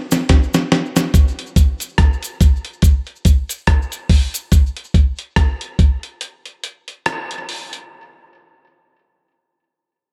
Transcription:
0.11 snare, closed hi-hat, cabasa
0.29 kick, snare, closed hi-hat
0.54 snare, closed hi-hat, cabasa
0.72 snare, closed hi-hat
0.96 snare, closed hi-hat, cabasa
1.14 kick, closed hi-hat, cabasa
1.39 closed hi-hat
1.56 kick, closed hi-hat, cabasa
1.80 closed hi-hat, cabasa
1.98 kick, cross-stick, closed hi-hat
2.23 closed hi-hat, cabasa
2.40 kick, closed hi-hat, cabasa
2.65 closed hi-hat
2.82 kick, closed hi-hat, cabasa
3.07 closed hi-hat
3.25 kick, closed hi-hat, cabasa
3.49 closed hi-hat, cabasa
3.67 kick, cross-stick, closed hi-hat
3.92 closed hi-hat, cabasa
4.09 kick, open hi-hat
4.34 closed hi-hat, cabasa
4.52 kick, closed hi-hat, cabasa
4.77 closed hi-hat
4.94 kick, closed hi-hat
5.19 closed hi-hat
5.36 kick, cross-stick, closed hi-hat
5.61 closed hi-hat
5.79 kick, closed hi-hat
6.03 closed hi-hat
6.21 closed hi-hat
6.46 closed hi-hat
6.64 closed hi-hat
6.88 closed hi-hat
7.06 cross-stick, closed hi-hat
7.31 closed hi-hat
7.49 open hi-hat
7.73 closed hi-hat

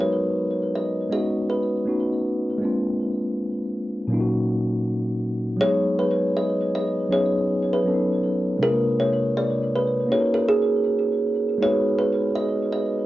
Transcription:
Already playing: F#3 G#3 B3 D#4 F#4 A#4
0.01 C#5
0.76 D#5
1.10 G#3 B3 C#4 D#4 F#4 D#5
1.50 B4
1.85 A3 B3 C#4 D#4 F#4
2.58 G#3 A#3 C4
2.63 D4 F4
4.07 A#2 F#3 A#3 C#4
4.13 D#4 F4
4.21 F#4
5.57 F#3 G#3 B3
5.61 D#4 G#4 C#5
5.99 B4
6.37 D#5
6.75 D#5
7.09 F#3 B3 C#4 D#4 G#4 C#5
7.73 B4
7.84 F#3 B3 C#4 D4 A4
7.94 D#4
8.57 C3 G#3 D4
8.62 F4 G#4 A#4
8.71 A#3
9.00 C#5
9.37 D5
9.76 B4
10.07 A#3 C#4 D#4
10.12 F#4 A4 C#5
10.20 A#4
10.34 A#4
10.49 G#4
11.58 G#3 A#3 D#4
11.62 B3 F#4 B4 C#5
11.98 B4
12.35 D#5
12.73 D#5

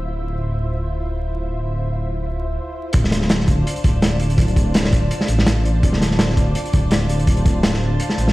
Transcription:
Already playing: D1 E4 F4 C5 E5
2.93 D1 D4 F4 C5 D5 A5, kick, closed hi-hat
3.04 snare
3.11 snare, closed hi-hat
3.21 snare
3.29 snare, closed hi-hat
3.40 snare
3.48 kick, closed hi-hat
3.67 closed hi-hat
3.76 closed hi-hat
3.84 D1, kick, closed hi-hat
4.02 snare, closed hi-hat
4.20 closed hi-hat
4.30 closed hi-hat
4.38 D1, kick, closed hi-hat
4.48 closed hi-hat
4.56 kick, closed hi-hat
4.74 snare, closed hi-hat
4.85 snare
4.93 kick, closed hi-hat
5.11 closed hi-hat
5.21 snare
5.28 A1, closed hi-hat
5.39 snare
5.46 snare, closed hi-hat
5.65 closed hi-hat
5.83 D1, kick, closed hi-hat
5.93 snare
6.01 snare, closed hi-hat
6.11 snare
6.19 snare, closed hi-hat
6.29 snare
6.37 kick, closed hi-hat
6.55 closed hi-hat
6.66 closed hi-hat
6.73 D1, kick, closed hi-hat
6.91 snare, closed hi-hat
7.09 closed hi-hat
7.19 closed hi-hat
7.27 D1, kick, closed hi-hat
7.37 closed hi-hat
7.45 kick, closed hi-hat
7.63 snare, closed hi-hat
7.74 snare
8.00 closed hi-hat
8.10 snare
8.18 A1, closed hi-hat
8.28 snare

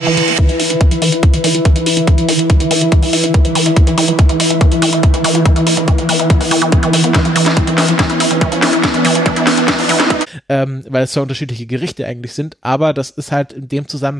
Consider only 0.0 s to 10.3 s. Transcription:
Already playing: E3 E4 B4 E5, reverse cymbal
0.07 E3
0.17 E3, closed hi-hat
0.28 B3, closed hi-hat
0.38 E3 E4, kick, closed hi-hat, riser
0.49 E4, closed hi-hat
0.60 E4, open hi-hat
0.70 E3, closed hi-hat
0.81 E3, kick, closed hi-hat
0.91 F3, closed hi-hat
1.02 E3, open hi-hat
1.12 E4, closed hi-hat
1.23 E4, kick, closed hi-hat
1.33 E3, closed hi-hat
1.44 E3, open hi-hat
1.55 F3, closed hi-hat
1.65 E3, kick, closed hi-hat
1.76 E4, closed hi-hat
1.86 E4, open hi-hat
1.97 E3, closed hi-hat
2.07 E3, kick, closed hi-hat
2.18 F3, closed hi-hat
2.29 E3, open hi-hat
2.39 E4, closed hi-hat
2.50 E4, kick, closed hi-hat
2.60 E3, closed hi-hat
2.71 E3, open hi-hat
2.81 F3, closed hi-hat
2.92 E3, kick, closed hi-hat
3.03 E4, open hi-hat
3.13 E4, open hi-hat
3.24 E3, closed hi-hat
3.34 E3, kick, closed hi-hat
3.45 F3, closed hi-hat
3.55 E3, open hi-hat
3.66 E4, closed hi-hat
3.76 E4, kick, closed hi-hat
3.87 E3, closed hi-hat
3.98 E3, open hi-hat
4.08 F3, closed hi-hat
4.19 E3, kick, closed hi-hat
4.29 E4, closed hi-hat
4.40 E4, open hi-hat
4.50 E3, closed hi-hat
4.61 E3, kick, closed hi-hat
4.72 F3, closed hi-hat
4.82 E3, open hi-hat
4.93 E4, closed hi-hat
5.03 E4, kick, closed hi-hat
5.14 E3, closed hi-hat
5.24 E3, open hi-hat
5.35 F3, closed hi-hat
5.45 E3, kick, closed hi-hat
5.56 E4, closed hi-hat
5.67 E4, open hi-hat
5.77 E3, closed hi-hat
5.88 E3, kick, closed hi-hat
5.98 F3, closed hi-hat
6.09 E3, open hi-hat
6.19 E4, closed hi-hat
6.30 E4, kick, closed hi-hat
6.41 E3, open hi-hat
6.51 E3, open hi-hat
6.62 E3, closed hi-hat
6.72 D3, kick, closed hi-hat
6.83 E3, closed hi-hat
6.93 E3, open hi-hat
7.04 B3, closed hi-hat
7.14 E3 B3, kick, snare, closed hi-hat
7.25 F3, closed hi-hat
7.36 E3, open hi-hat
7.46 E4, snare, closed hi-hat
7.57 E4, kick, closed hi-hat
7.67 E3, closed hi-hat
7.78 E3, snare, open hi-hat
7.88 F3, closed hi-hat
7.99 E3, kick, snare, closed hi-hat
8.10 E4, closed hi-hat
8.20 E4, open hi-hat
8.31 E3, closed hi-hat
8.41 E3, kick, closed hi-hat
8.52 F3, closed hi-hat
8.62 E3, snare, open hi-hat
8.73 E4, closed hi-hat
8.84 E4, kick, snare, closed hi-hat
8.94 E3, closed hi-hat
9.05 E3, open hi-hat
9.15 F3, closed hi-hat
9.26 E3, kick, closed hi-hat
9.36 E4, closed hi-hat
9.47 E4, snare, open hi-hat
9.57 E3, closed hi-hat
9.68 E3, kick, snare, closed hi-hat
9.79 F3, open hi-hat
9.89 E3, open hi-hat
10.00 E4, snare, closed hi-hat
10.10 E4, kick, closed hi-hat
10.21 E3, closed hi-hat

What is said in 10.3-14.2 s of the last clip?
ähm, weil es zwei unterschiedliche Gerichte eigentlich sind, aber das ist halt in dem Zusammenhang,